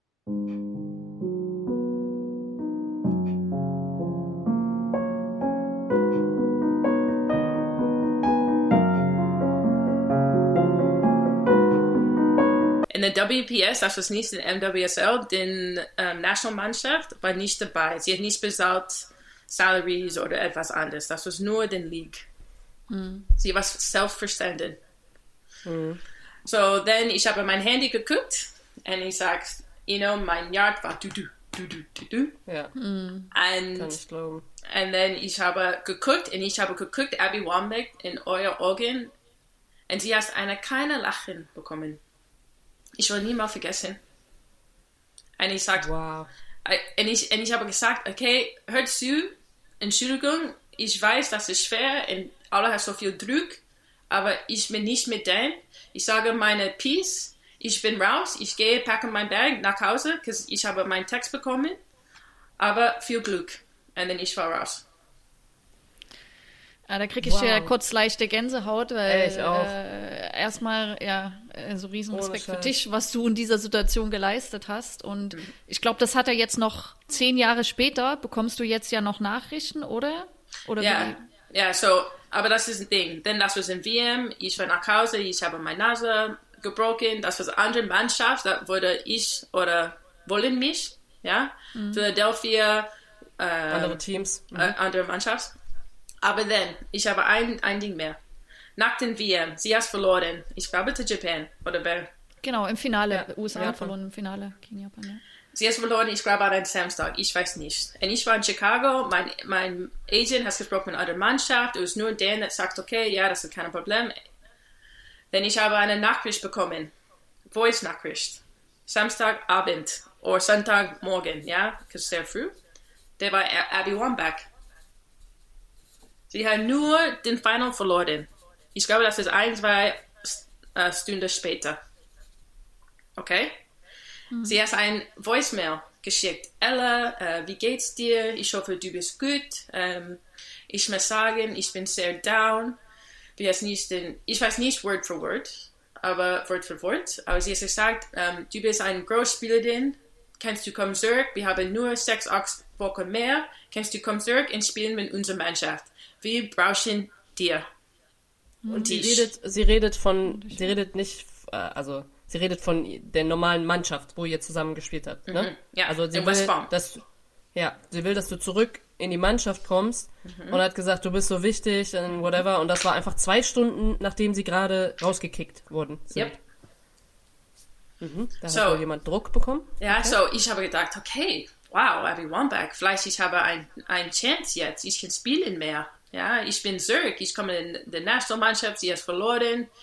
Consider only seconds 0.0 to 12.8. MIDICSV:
0, 0, Header, 1, 2, 480
1, 0, Start_track
1, 0, Tempo, 933126
1, 139, Time_signature, 6, 3, 24, 8
1, 2055, Tempo, 952381
1, 3495, Tempo, 931677
1, 4935, Tempo, 914634
1, 6613, End_track
2, 0, Start_track
2, 0, Title_t, "Grand piano"
2, 0, Program_c, 0, 0
2, 137, Note_on_c, 0, 44, 33
2, 235, Control_c, 0, 64, 127
2, 383, Note_on_c, 0, 51, 27
2, 622, Note_on_c, 0, 54, 30
2, 860, Note_on_c, 0, 59, 34
2, 1316, Note_off_c, 0, 51, 0
2, 1331, Note_on_c, 0, 63, 31
2, 1553, Note_off_c, 0, 54, 0
2, 1553, Note_off_c, 0, 59, 0
2, 1554, Note_off_c, 0, 44, 0
2, 1565, Note_off_c, 0, 63, 0
2, 1566, Note_on_c, 0, 42, 42
2, 1582, Control_c, 0, 64, 0
2, 1665, Control_c, 0, 64, 127
2, 1810, Note_on_c, 0, 49, 34
2, 2054, Note_on_c, 0, 53, 38
2, 2291, Note_on_c, 0, 58, 47
2, 2529, Note_on_c, 0, 73, 53
2, 2752, Note_off_c, 0, 49, 0
2, 2755, Note_off_c, 0, 73, 0
2, 2769, Note_on_c, 0, 80, 46
2, 2771, Note_on_c, 0, 61, 42
2, 2993, Note_off_c, 0, 42, 0
2, 2996, Note_off_c, 0, 53, 0
2, 2996, Note_off_c, 0, 58, 0
2, 2998, Note_off_c, 0, 80, 0
2, 3008, Note_off_c, 0, 61, 0
2, 3016, Note_on_c, 0, 71, 65
2, 3017, Note_on_c, 0, 44, 45
2, 3021, Note_on_c, 0, 66, 42
2, 3025, Control_c, 0, 64, 0
2, 3113, Control_c, 0, 64, 127
2, 3138, Note_on_c, 0, 51, 35
2, 3255, Note_on_c, 0, 59, 37
2, 3376, Note_on_c, 0, 63, 47
2, 3486, Note_off_c, 0, 59, 0
2, 3490, Note_on_c, 0, 73, 63
2, 3493, Note_on_c, 0, 59, 38
2, 3510, Note_off_c, 0, 71, 0
2, 3606, Note_off_c, 0, 63, 0
2, 3614, Note_on_c, 0, 63, 46
2, 3715, Note_off_c, 0, 66, 0
2, 3723, Note_on_c, 0, 75, 72
2, 3733, Note_off_c, 0, 51, 0
2, 3738, Note_off_c, 0, 73, 0
2, 3741, Note_on_c, 0, 51, 57
2, 3846, Note_off_c, 0, 63, 0
2, 3854, Note_on_c, 0, 63, 42
2, 3969, Note_off_c, 0, 59, 0
2, 3977, Note_on_c, 0, 59, 44
2, 4090, Note_off_c, 0, 63, 0
2, 4098, Note_on_c, 0, 63, 44
2, 4206, Note_on_c, 0, 80, 76
2, 4214, Note_off_c, 0, 59, 0
2, 4220, Note_off_c, 0, 75, 0
2, 4222, Note_on_c, 0, 59, 41
2, 4325, Note_off_c, 0, 63, 0
2, 4333, Note_on_c, 0, 63, 47
2, 4433, Note_off_c, 0, 44, 0
2, 4436, Note_off_c, 0, 51, 0
2, 4450, Note_off_c, 0, 63, 0
2, 4452, Note_off_c, 0, 59, 0
2, 4452, Note_on_c, 0, 77, 78
2, 4453, Note_on_c, 0, 42, 59
2, 4455, Note_on_c, 0, 70, 61
2, 4459, Note_off_c, 0, 80, 0
2, 4461, Control_c, 0, 64, 0
2, 4557, Control_c, 0, 64, 127
2, 4576, Note_on_c, 0, 49, 40
2, 4693, Note_on_c, 0, 65, 42
2, 4812, Note_on_c, 0, 61, 52
2, 4931, Note_on_c, 0, 58, 47
2, 5045, Note_off_c, 0, 61, 0
2, 5053, Note_on_c, 0, 61, 51
2, 5163, Note_off_c, 0, 49, 0
2, 5171, Note_on_c, 0, 49, 68
2, 5293, Note_on_c, 0, 54, 52
2, 5396, Note_off_c, 0, 77, 0
2, 5397, Note_off_c, 0, 70, 0
2, 5410, Note_on_c, 0, 53, 56
2, 5413, Note_on_c, 0, 77, 63
2, 5527, Note_off_c, 0, 61, 0
2, 5535, Note_on_c, 0, 61, 53
2, 5636, Note_off_c, 0, 65, 0
2, 5639, Note_off_c, 0, 77, 0
2, 5654, Note_off_c, 0, 58, 0
2, 5662, Note_on_c, 0, 58, 48
2, 5662, Note_on_c, 0, 80, 56
2, 5772, Note_off_c, 0, 61, 0
2, 5780, Note_on_c, 0, 61, 55
2, 5875, Note_off_c, 0, 49, 0
2, 5878, Note_off_c, 0, 42, 0
2, 5879, Note_off_c, 0, 54, 0
2, 5881, Note_off_c, 0, 53, 0
2, 5885, Note_off_c, 0, 80, 0
2, 5889, Note_on_c, 0, 71, 82
2, 5894, Note_off_c, 0, 58, 0
2, 5894, Note_on_c, 0, 66, 58
2, 5896, Note_off_c, 0, 61, 0
2, 5902, Note_on_c, 0, 44, 61
2, 5905, Control_c, 0, 64, 0
2, 6004, Control_c, 0, 64, 127
2, 6020, Note_on_c, 0, 51, 51
2, 6143, Note_on_c, 0, 59, 54
2, 6257, Note_on_c, 0, 63, 54
2, 6370, Note_on_c, 0, 73, 77
2, 6371, Note_off_c, 0, 59, 0
2, 6379, Note_on_c, 0, 59, 51
2, 6388, Note_off_c, 0, 71, 0
2, 6483, Note_off_c, 0, 63, 0
2, 6491, Note_on_c, 0, 63, 47
2, 6591, Note_off_c, 0, 66, 0
2, 6603, Note_off_c, 0, 51, 0
2, 6613, Note_off_c, 0, 44, 0
2, 6613, Note_off_c, 0, 59, 0
2, 6613, Note_off_c, 0, 63, 0
2, 6613, Note_off_c, 0, 73, 0
2, 6613, End_track
0, 0, End_of_file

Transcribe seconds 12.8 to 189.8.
In der WPS, das war nicht in MWSL, den ähm, Nationalmannschaft war nicht dabei. Sie hat nicht bezahlt Salaries oder etwas anderes. Das war nur den League. Sie war selbstverständlich. So, dann ich habe mein Handy geguckt und ich sag, you know, mein Yard war du du du du du du. Ja, Und ich glauben. und dann ich habe geguckt und ich habe geguckt, Abby Wambach in euer Augen und sie hat eine keine Lachen bekommen. Ich will nie mal vergessen. Und ich sag, Wow. und ich, und ich habe gesagt, okay, hör zu, Entschuldigung, ich weiß, das ist schwer und alle haben so viel Druck, aber ich bin nicht mit denen. Ich sage meine Peace, ich bin raus, ich gehe, packe mein Bag nach Hause, 'cause ich habe meinen Text bekommen, aber viel Glück. Und dann ich war raus. Ja, da kriege ich Wow. ja kurz leichte Gänsehaut, weil Ey, ich auch. Äh, erstmal ja äh, so riesen Respekt für dich, was du in dieser Situation geleistet hast. Und Mhm. ich glaube, das hat er jetzt noch zehn Jahre später. Bekommst du jetzt ja noch Nachrichten, oder? Oder Ja, ja, so, aber das ist ein Ding. Denn das war in WM, ich war nach Hause, ich habe meine Nase gebrochen, das war eine andere Mannschaft, da wurde ich oder wollen mich, ja, Philadelphia, äh, Andere Teams. äh, andere Mannschaft. Aber dann, ich habe ein, ein Ding mehr. Nach den WM, sie hat verloren, ich glaube zu Japan oder wer. Genau, im Finale. Ja, USA hat verloren im Finale gegen Japan. Ja. Sie hat verloren, ich glaube, an einem Samstag. Ich weiß nicht. Und ich war in Chicago. Mein, mein Agent hat gesprochen mit einer Mannschaft. Es ist nur der, der sagt, okay, ja, das ist kein Problem. Denn ich habe eine Nachricht bekommen. Voice-Nachricht. Samstagabend oder Sonntagmorgen, ja, sehr früh. Der war Abby Wambach. Sie hat nur den Final verloren. Ich glaube, das ist ein, zwei äh, Stunden später. Okay? Sie hat ein Voicemail geschickt. Ella, äh, wie geht's dir? Ich hoffe, du bist gut. Ähm, ich muss sagen, ich bin sehr down. Wir nicht den, ich weiß nicht Word für Word, aber Wort für Wort. Aber sie hat gesagt, ähm, du bist eine Großspielerin. Kannst du kommen zurück? Wir haben nur sechs, acht Wochen mehr. Kannst du kommen zurück und spielen mit unserer Mannschaft? Wir brauchen dir. Und Sie redet, sie redet von, sie redet nicht, äh, also sie redet von der normalen Mannschaft, wo ihr zusammen gespielt habt. Ne? Mhm. Ja, also sie will, dass, ja, sie will, dass du zurück in die Mannschaft kommst Mhm. und hat gesagt, du bist so wichtig und whatever. Und das war einfach zwei Stunden, nachdem sie gerade rausgekickt wurden. sind. Yep. Mhm. Da So. hat wohl jemand Druck bekommen. Ja, so ich habe gedacht, okay, wow, Abby Wambach, vielleicht ich habe ein, ein Chance jetzt, ich kann spielen mehr. Ja, ich bin zurück, ich komme in die Nationalmannschaft, sie hat verloren,